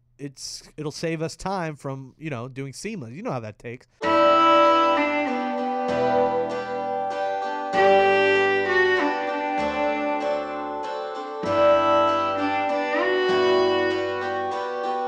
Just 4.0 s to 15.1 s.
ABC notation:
X:1
M:3/4
L:1/8
Q:1/4=97
K:G
V:1 name="Cello"
E3 D B, B,- | B,3 z3 | G3 F D D- | D3 z3 |
E3 D D F- | F3 z3 |]
V:2 name="Twelve-string acoustic guitar"
[G,,D,G,B,DG]2 [G,B,DG] [G,B,DG] [G,B,DG] [G,B,DG] | [E,G,B,DG]2 [G,B,DG]2 [G,B,DG] [B,DG] | [G,,D,G,B,DG]2 [G,B,DG] [G,B,D] [G,B,DG] [G,B,DG] | [D,F,CDA]2 [F,CDA]2 [F,CDA] [CDA] |
[G,,D,G,B,DG]2 [G,B,DG] [G,B,DG] [G,B,D]2 | [G,,E,G,B,F]2 [G,B,F] [G,B,FG] [G,B,FG] [G,B,FG] |]
V:3 name="Upright bass" clef=bass
G,,,4 z2 | E,,,4 z2 | G,,,4 z2 | D,,4 z2 |
G,,,4 z2 | G,,,4 z2 |]